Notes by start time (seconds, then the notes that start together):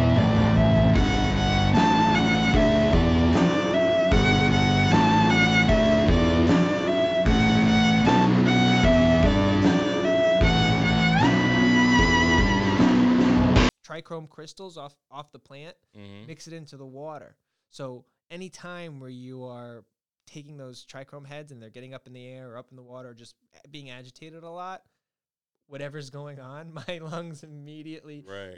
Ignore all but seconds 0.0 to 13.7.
Already playing: E2 E3 B3 E4 E5
0.16 A1 A2 E3 A3 D5, mid tom
0.36 mid tom
0.56 E5, floor tom
0.76 floor tom
0.95 G1 G2 D3 G3 F#5, kick, open hi-hat
1.37 F#5
1.74 A1 A2 E3 A3 A5, snare, open hi-hat
2.15 F#5
2.53 D2 D3 A3 D4 E5, kick, open hi-hat
2.92 E2 E3 B3 E4 D5, kick
3.33 D5, snare, open hi-hat
3.74 E5
4.11 G1 G2 D3 G3 F#5, kick, open hi-hat
4.52 F#5
4.90 A1 A2 E3 A3 A5, snare, open hi-hat
5.30 F#5
5.68 D2 D3 A3 D4 E5, kick, open hi-hat
6.08 E2 E3 B3 E4 D5, kick
6.47 D5, snare, open hi-hat
6.88 E5
7.25 A1 A2 E3 A3 F#5, kick, open hi-hat
7.69 F#5
8.05 B1 B2 F#3 B3 A5, snare, open hi-hat
8.46 F#5
8.66 snare
8.83 E2 E3 B3 E4 E5, kick, open hi-hat
9.23 G2 G3 D4 G4 D5, kick
9.62 D5, snare, open hi-hat
10.05 E5
10.41 A1 A2 E3 A3 F#5, kick, open hi-hat
10.85 F#5
11.20 B1 B2 F#3 B3 B5, snare, open hi-hat
11.99 E2 E3 B3 E4, kick, open hi-hat
12.38 G2 G3 D4 G4, kick
12.61 snare
12.78 B1 B2 F#3 B3, snare, open hi-hat
13.19 snare
13.37 floor tom
13.56 B0 B1 F#2 B2, kick, crash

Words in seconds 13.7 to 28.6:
trichome crystals off off the plant, hmm mix it into the water. So any time where you are taking those trichome heads and they're getting up in the air or up in the water, or just being agitated a lot, whatever's going on, my lungs immediately, Right.